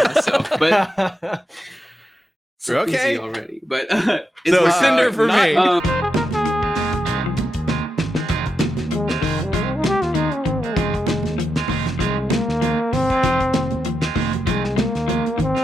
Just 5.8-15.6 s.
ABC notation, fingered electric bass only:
X:1
M:4/4
L:1/16
Q:"Swing 16ths" 1/4=98
K:Fm
V:1 name="Fingered electric bass" clef=bass
F,,,3 E,,3 F,,,2 C,,3 E,,2 z A,,, z | F,,,3 E,,3 F,,,2 C,,3 E,,2 z A,,, z | F,,,3 E,,3 F,,,2 C,,3 E,,2 z A,,, z | F,,,3 E,,3 F,,,2 C,,3 E,,2 z A,,, z |]